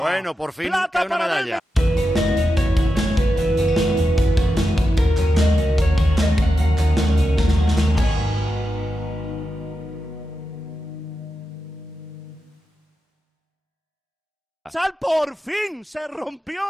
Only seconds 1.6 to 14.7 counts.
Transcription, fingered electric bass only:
1.77 1.93 F#1 medium
1.96 2.13 F#1 medium
2.17 2.33 F#1 loud
2.36 2.53 E1 medium
2.57 2.73 F#1 medium
2.77 2.94 F#1 medium
2.97 3.14 F#1 medium
3.17 3.34 F#1 medium
3.37 3.54 F#1 loud
3.57 3.74 F#1 medium
3.77 3.94 F#1 medium
3.98 4.14 E1 medium
4.18 4.34 F#1 loud
4.38 4.54 F#1 medium
4.57 4.74 F#1 loud
4.77 4.94 F#1 medium
4.97 5.14 D#2 loud
5.18 5.34 D#2 loud
5.37 5.57 D#2 medium
5.57 5.74 C#2 medium
5.78 5.95 D#2 loud
5.98 6.14 D#2 medium
6.17 6.34 D#2 medium
6.38 6.55 D#2 medium
6.57 6.74 D#2 loud
6.78 6.95 D#2 loud
6.97 7.14 D#2 loud
7.18 7.34 C#2 medium
7.39 7.55 D#2 loud
7.57 7.74 D#2 medium
7.77 7.94 D#2 loud
7.98 12.30 G#1 medium

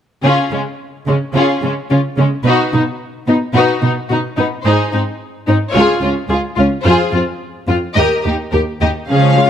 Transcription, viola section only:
0.25 0.51 C#4 soft
0.53 0.61 C#4 soft
1.09 1.17 C#4 soft
1.35 1.61 C#4 soft
1.65 1.73 C#4 soft
1.92 2.00 C#4 soft
2.19 2.27 C#4 soft
2.47 2.72 D#4 soft
2.74 2.82 D#4 soft
3.29 3.37 D#4 soft
3.56 3.81 D#4 soft
3.84 3.92 D#4 soft
4.12 4.20 D#4 soft
4.37 4.45 D#4 soft
4.65 4.91 D#4 soft
4.93 5.01 D#4 soft
5.48 5.56 D#4 soft
5.76 6.01 F4 soft
6.03 6.11 F4 soft
6.30 6.38 F4 soft
6.58 6.66 F4 soft
6.85 7.12 F4 soft
7.14 7.22 F4 soft
7.70 7.78 F4 soft
7.98 8.24 G4 soft
8.26 8.34 G4 soft
8.53 8.61 G4 soft
8.82 8.90 G4 soft
9.10 9.36 F3 soft
9.10 9.36 C#4 soft
9.37 9.49 G#3 soft
9.37 9.49 F4 soft

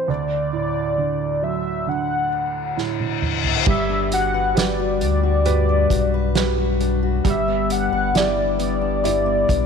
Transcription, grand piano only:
0.00 0.11 E3 soft
0.00 0.11 C4 soft
0.08 3.62 D2 medium
0.53 2.28 A2 soft
0.98 1.86 D3 soft
1.42 3.18 F#3 soft
1.87 3.62 D3 soft
2.77 3.64 A2 soft
3.66 7.21 G3 medium
4.55 5.42 F#4 soft
4.55 5.43 G4 soft
4.55 5.43 B4 soft
5.45 6.32 F#4 soft
5.45 6.33 G4 soft
5.45 6.33 B4 medium
6.35 7.22 F#4 soft
6.35 7.22 G4 soft
6.35 7.23 B4 medium
7.24 9.66 G3 medium
8.15 9.01 E4 soft
8.15 9.01 G4 soft
8.15 9.02 D5 soft
9.04 9.66 E4 soft
9.04 9.66 G4 soft
9.04 9.66 D5 medium

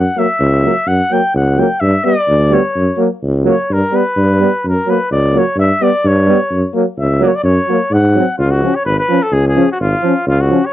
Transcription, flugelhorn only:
0.00 0.20 F#5 medium
0.19 0.89 E5 loud
0.88 1.14 F#5 medium
1.13 1.36 G5 loud
1.36 1.61 F#5 medium
1.59 1.82 G5 medium
1.80 2.06 E5 medium
2.04 2.55 D5 loud
2.54 3.00 C#5 medium
3.49 3.74 C#5 medium
3.73 3.97 A#4 medium
3.96 4.65 B4 medium
4.68 4.91 A#4 medium
4.89 5.11 B4 medium
5.12 5.40 D5 medium
5.38 5.59 C#5 medium
5.59 5.84 E5 loud
5.83 6.08 D5 loud
6.07 6.76 C#5 medium
7.00 7.25 E5 medium
7.24 7.30 D5 medium
7.28 7.37 C#5 medium
7.35 7.43 D5 medium
7.44 7.95 C#5 medium
7.93 8.37 F#5 medium
8.38 8.52 F4 medium
8.51 8.77 F#4 medium
8.76 8.85 C#5 medium
8.86 8.98 B4 medium
8.99 9.24 B4 loud
9.23 9.35 A4 medium
9.33 9.46 G#4 loud
9.49 9.69 G#4 medium
9.72 9.76 F#4 medium
9.81 10.24 F4 medium
10.28 10.42 F4 medium
10.41 10.67 F#4 medium
10.66 10.73 C#5 medium

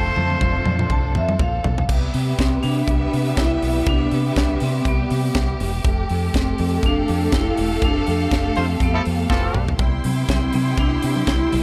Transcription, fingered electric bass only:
0.00 0.10 F1 loud
0.17 0.35 F2 medium
0.41 0.60 F1 loud
0.66 0.84 F2 loud
0.90 1.17 C2 medium
1.16 1.34 F2 loud
1.40 1.58 A#1 medium
1.65 1.83 B1 loud
1.89 2.08 C2 loud
2.14 2.33 C3 medium
2.39 2.57 C2 loud
2.64 2.82 C3 loud
2.88 3.06 C2 loud
3.13 3.32 C3 loud
3.38 3.56 C2 loud
3.63 3.81 B1 loud
3.87 4.05 C2 medium
4.12 4.30 C3 loud
4.37 4.55 C2 loud
4.62 4.80 C3 loud
4.86 5.04 C2 loud
5.11 5.29 C3 loud
5.35 5.54 C2 loud
5.60 5.79 E1 loud
5.85 6.03 F1 loud
6.10 6.28 F2 medium
6.34 6.53 F1 loud
6.60 6.78 F2 loud
6.83 7.02 F1 loud
7.09 7.27 F2 loud
7.33 7.51 F1 medium
7.58 7.76 E1 medium
7.82 8.01 F1 loud
8.08 8.26 F2 medium
8.32 8.50 F1 loud
8.57 8.75 F2 loud
8.81 8.99 F2 medium
9.07 9.25 F2 loud
9.30 9.49 F1 medium
9.55 9.74 B1 loud
9.79 9.98 C2 loud
10.05 10.23 C3 loud
10.29 10.47 C2 loud
10.55 10.73 C3 loud
10.78 10.96 C2 loud
11.04 11.22 C3 loud
11.28 11.46 C2 loud
11.53 11.62 B1 medium

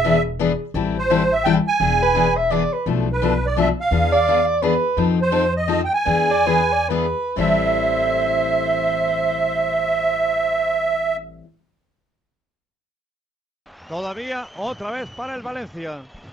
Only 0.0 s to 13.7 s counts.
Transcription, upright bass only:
0.00 0.54 E1 medium
0.74 1.59 A1 medium
1.80 2.64 E1 medium
2.86 3.70 B1 medium
3.91 4.75 E2 medium
4.97 5.85 F2 medium
6.06 7.12 E2 medium
7.37 11.40 A1 medium

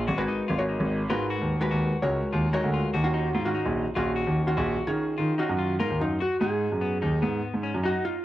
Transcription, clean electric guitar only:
0.08 0.24 F#4 medium
0.28 0.44 D#4 medium
0.48 0.64 F4 medium
0.69 1.01 D#4 medium
1.10 1.26 F4 medium
1.30 1.62 F#4 medium
1.71 2.03 F#4 medium
2.33 2.49 F4 medium
2.53 2.69 D#4 medium
2.74 2.90 F4 medium
2.94 3.10 F#4 medium
3.14 3.30 D#4 medium
3.34 3.51 F4 medium
3.54 3.87 D#4 medium
3.95 4.11 F4 medium
4.16 4.48 F#4 medium
4.57 4.89 F#4 medium
5.18 5.34 F4 medium
5.38 5.54 D#4 medium
5.58 5.75 F4 medium
5.80 6.12 F4 medium
6.20 6.36 F#4 medium
6.41 6.73 D#4 medium
6.81 6.98 B3 medium
7.02 7.18 D#4 medium
7.22 7.54 B3 medium
7.63 7.79 C#4 medium
7.84 8.16 D#4 medium

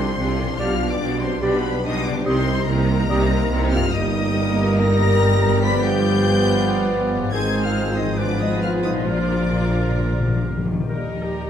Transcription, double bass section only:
0.00 0.13 C2 medium
0.18 0.55 C2 medium
0.59 0.96 B1 medium
1.01 1.38 B1 medium
1.43 1.80 B1 medium
1.85 2.22 B1 medium
2.26 2.63 C2 medium
2.68 3.05 C2 medium
3.10 3.47 C2 loud
3.52 3.89 C2 loud
3.93 7.29 G1 medium
7.33 9.04 G#1 medium
9.07 10.69 A#1 medium
10.89 11.49 D#2 medium

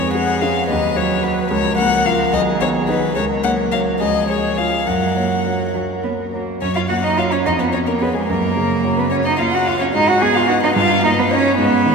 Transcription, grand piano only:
0.00 0.67 F2 soft
0.15 0.39 G#3 soft
0.15 0.39 G#4 soft
0.41 0.66 C#4 soft
0.41 0.67 G#4 soft
0.69 1.49 D#2 medium
0.97 1.21 F#3 soft
0.97 1.21 B4 soft
1.23 1.48 F#4 soft
1.23 1.48 B4 soft
1.51 2.31 C#2 medium
1.78 2.03 A#3 soft
1.78 2.03 A#4 soft
2.06 2.31 F4 soft
2.06 2.31 A#4 soft
2.33 3.14 B1 medium
2.61 2.86 B3 soft
2.61 2.86 G#4 soft
2.88 3.13 D#4 soft
2.88 3.13 G#4 soft
3.16 3.98 C#2 soft
3.44 3.70 A#3 soft
3.44 3.70 C#5 soft
3.73 3.98 F#4 soft
3.73 3.98 C#5 soft
4.01 4.85 C#2 soft
4.30 4.55 G#3 soft
4.30 4.55 C#5 soft
4.58 4.84 F4 soft
4.58 4.84 C#5 soft
4.87 6.57 F#2 soft
5.17 5.43 A#3 soft
5.17 5.43 C#5 soft
5.46 5.72 F#4 soft
5.46 5.72 C#5 soft
5.75 6.01 F#4 soft
5.75 6.01 C#5 soft
6.04 6.30 A#3 soft
6.04 6.30 C#5 soft
6.33 6.59 F#4 soft
6.33 6.59 C#5 soft
6.62 7.43 F#2 soft
6.90 7.35 A#3 soft
7.19 7.43 F#4 soft
7.19 7.43 C#5 soft
7.46 8.26 F2 soft
7.74 8.18 B3 soft
8.02 8.26 G#4 soft
8.02 8.27 C#5 soft
8.30 9.91 F#2 soft
8.57 9.01 C#3 soft
8.84 9.09 F#4 soft
8.84 9.09 C#5 soft
9.12 9.36 F#4 soft
9.12 9.37 C#5 soft
9.39 9.83 A#3 soft
9.67 9.92 F#4 soft
9.67 9.92 C#5 soft
9.94 10.74 G#2 soft
10.22 10.66 B3 soft
10.49 10.74 D#4 soft
10.49 10.74 B4 soft
10.76 11.56 G2 medium
11.03 11.47 A#3 soft
11.32 11.56 D#4 soft
11.32 11.56 D#5 soft
11.58 11.95 G#2 medium
11.86 11.95 D#3 soft

